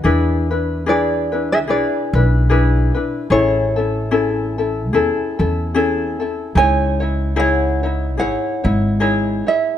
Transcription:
0.04 E2 D4 E4 G#4 B4
0.51 D4 E4 B4
0.86 D4 E4 G#4 B4 D5
1.32 D4 E4 B4
1.52 G#4 E5
1.67 B1 D4 E4 G#4 B4 D5
2.13 B1 D4 E4 B4
2.50 D4 E4 G#4 B4
2.94 D4 E4 B4
3.30 A1 C#4 E4 G#4 A4 C#5
3.76 C#4 E4 A4
4.11 C#4 E4 G#4 A4
4.58 C#4 E4 A4
4.93 E2 C#4 E4 G#4 A4
5.39 E2 C#4 E4 A4
5.74 C#4 E4 G#4 A4
6.20 C#4 E4 A4
6.55 C#2 D#4 E4 G#4 C#5 G#5
7.00 D#4 E4 C#5
7.36 D#4 E4 G#4 C#5 F#5
7.40 C#5
7.83 D#4 E4 C#5
8.17 G#1 D#4 E4 G#4 C#5 F#5
8.64 G#1 D#4 E4 C#5
9.00 D#4 E4 G#4 C#5
9.47 E4 G#4 C#5 E5

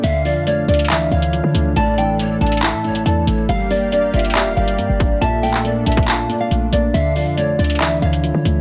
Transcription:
0.04 D2 D3 D4 E5 F5, closed hi-hat
0.25 F3 D5, open hi-hat
0.36 F2
0.47 A3 C#5 D5, closed hi-hat
0.68 D2 D4 D5, closed hi-hat
0.74 closed hi-hat
0.79 closed hi-hat
0.85 closed hi-hat
0.90 E3 E5, clap, closed hi-hat
1.11 D2 D3 C#5 F5, closed hi-hat
1.22 closed hi-hat
1.33 F3, closed hi-hat
1.44 D3
1.55 D2 A3, closed hi-hat
1.76 A1 A2 A4 D5 A5, closed hi-hat
1.98 E3 G5, closed hi-hat
2.19 A3 C#5, closed hi-hat
2.41 A1 D4 D5 A5, closed hi-hat
2.46 closed hi-hat
2.52 closed hi-hat
2.57 closed hi-hat
2.62 E4 E5 A5, clap, closed hi-hat
2.73 A2
2.84 A2 C#5, closed hi-hat
2.90 A1
2.95 A5, closed hi-hat
3.06 E2 E3 D5 A5, closed hi-hat
3.27 A1 A3 C#5, closed hi-hat
3.49 G1 G3 A#3 G4 F5, closed hi-hat
3.71 A#3 D5, open hi-hat
3.92 F1 D4 D5, closed hi-hat
4.03 G1
4.13 G1 F4 D5 E5, closed hi-hat
4.19 closed hi-hat
4.25 closed hi-hat
4.30 closed hi-hat
4.35 G4 E5 F5, clap, closed hi-hat
4.46 F1
4.57 G1 G3 D5 F5, closed hi-hat
4.68 closed hi-hat
4.78 G2 A#3, closed hi-hat
4.89 G1
5.00 D4, kick, closed hi-hat
5.21 A#1 A#2 D4 A4 E5 A5, closed hi-hat
5.43 A3 G5, open hi-hat
5.54 clap
5.65 A#3 D5, closed hi-hat
5.86 A#1 D4 E5 A5, closed hi-hat
5.92 closed hi-hat
5.97 kick, closed hi-hat
6.03 closed hi-hat
6.08 F4 F5 A5, clap, closed hi-hat
6.29 A#2 D5, closed hi-hat
6.40 F5
6.51 A#1 A3, closed hi-hat
6.73 A#1 A#3 D5, closed hi-hat
6.94 D2 D3 E5 F5, closed hi-hat
7.16 F3 D5, open hi-hat
7.27 F2
7.37 A3 C#5 D5, closed hi-hat
7.59 D2 D4 D5, closed hi-hat
7.64 closed hi-hat
7.70 closed hi-hat
7.75 closed hi-hat
7.80 E3 E5, clap, closed hi-hat
8.02 D2 D3 C#5 F5, closed hi-hat
8.13 closed hi-hat
8.24 F3, closed hi-hat
8.34 D3
8.45 D2 A3, closed hi-hat

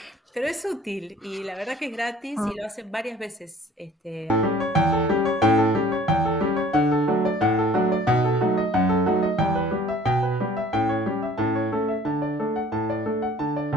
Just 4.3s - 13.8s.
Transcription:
Already playing: A4
4.43 G3 C#4 G4
4.60 C#5
4.75 E2 G5
4.92 A4
5.09 G3 C#4 G4
5.25 C#5
5.42 A2 C#4 G5
5.58 A4
5.75 G3 C#4 G4
5.92 C#5
6.08 E2 G5
6.25 A4
6.41 G3 C#4 G4
6.56 C#5
6.73 D3 F#5
6.91 A4
7.08 F#3 A3 D4 F#4
7.25 D5
7.41 A2 F#5
7.59 A4
7.74 F#3 A3 D4 F#4
7.92 D5
8.07 B2 D#4 F#5
8.24 A4
8.41 F#3 A3 D#4 F#4
8.57 D#5
8.74 F#2 F#5
8.89 A4
9.06 F#3 A3 D#4 F#4
9.23 D#5
9.38 E2 G3 G5
9.55 B4
9.71 G3 B3 G4
9.88 E5
10.05 B2 G5
10.23 B4
10.40 G3 B3 G4
10.57 E5
10.73 A2 C#4 G5
10.89 C#5
11.06 G3 C#4 G4
11.22 E5
11.38 A2 C#4 A5
11.55 C#5
11.72 A3 C#4 A4
11.88 E5
12.05 D3 A5
12.22 D5
12.39 A3 D4 A4
12.56 F#5
12.72 A2 A5
12.90 D5
13.06 A3 D4 A4
13.22 F#5
13.39 D3 A5
13.56 D5
13.72 C#2 C#3 A4

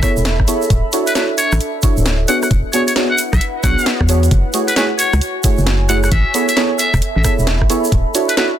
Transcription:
Already playing: A4 E5 B5
0.02 B3 E4 G#4 A4 C#5 E5, kick, cross-stick, open hi-hat, shaker
0.17 E1, shaker
0.25 snare, closed hi-hat, shaker
0.40 A1, kick, cross-stick
0.48 B3 E4 G#4 A4 C#5, open hi-hat, shaker
0.62 shaker
0.70 D1 D4, kick, closed hi-hat, shaker
0.93 D4 E4 F#4 A4 C#5, open hi-hat, shaker
1.07 B4, closed hi-hat, shaker
1.15 D4 E4 F#4 A4 B4 C#5, snare, closed hi-hat, shaker
1.38 C#5, open hi-hat, shaker
1.52 A1, cross-stick, closed hi-hat, shaker
1.60 closed hi-hat, shaker
1.82 D4 E4 F#4 A4 C#5, kick, open hi-hat, shaker
1.97 D1, shaker
2.06 snare, closed hi-hat, shaker
2.28 B3 D4 E4 F#4 G#4 C#5 F#5, open hi-hat, shaker
2.42 B4 F#5, cross-stick, shaker
2.51 E1, kick, closed hi-hat, shaker
2.73 B3 D4 F#4 G#4 C#5, open hi-hat, shaker
2.87 C#5, closed hi-hat, shaker
2.96 B3 D4 F#4 G#4 C#5, snare, closed hi-hat, shaker
3.10 F#5
3.18 open hi-hat, shaker
3.33 B1 E5, kick, cross-stick, closed hi-hat, shaker
3.41 closed hi-hat, shaker
3.63 B1 B3 D4 F#4 G#4 C#5 F#5, kick, cross-stick, open hi-hat, shaker
3.79 shaker
3.86 snare, closed hi-hat, shaker
4.01 E2, kick, cross-stick
4.09 B3 D4 F#4 G#4 C#5, open hi-hat, shaker
4.23 closed hi-hat, shaker
4.31 F#1 F#4, kick, closed hi-hat, shaker
4.53 A3 E4 F#4 G#4 C#5, open hi-hat, shaker
4.68 B4, closed hi-hat, shaker
4.76 A3 E4 F#4 G#4 B4 C#5, snare, closed hi-hat, shaker
4.99 C#5, open hi-hat, shaker
5.10 C#2 G#5, cross-stick, closed hi-hat, shaker
5.21 closed hi-hat, shaker
5.44 A3 E4 F#4 G#4 C#5, kick, open hi-hat, shaker
5.58 F#1, shaker
5.67 snare, closed hi-hat, shaker
5.89 A3 E4 F#4 G#4 C#5 F#5, open hi-hat, shaker
6.03 F#5, cross-stick, shaker
6.11 A1 A4 E5, kick, closed hi-hat
6.29 E5
6.34 B3 E4 G#4 A4 C#5, open hi-hat, shaker
6.49 E5, closed hi-hat, shaker
6.57 B3 E4 G#4 A4 C#5, snare, closed hi-hat, shaker
6.79 E5, open hi-hat, shaker
6.94 E1 B5, kick, cross-stick, closed hi-hat, shaker
7.02 closed hi-hat, shaker
7.16 A1 E5
7.24 B3 E4 G#4 A4 C#5 E5, kick, cross-stick, open hi-hat, shaker
7.39 E1, shaker
7.47 snare, closed hi-hat, shaker
7.61 A1, kick, cross-stick
7.70 B3 E4 G#4 A4 C#5, open hi-hat, shaker
7.84 shaker
7.92 D1 D4, kick, closed hi-hat
8.15 D4 E4 F#4 A4 C#5, open hi-hat, shaker
8.29 B4, closed hi-hat, shaker
8.37 D4 E4 F#4 A4 B4 C#5, snare, closed hi-hat, shaker

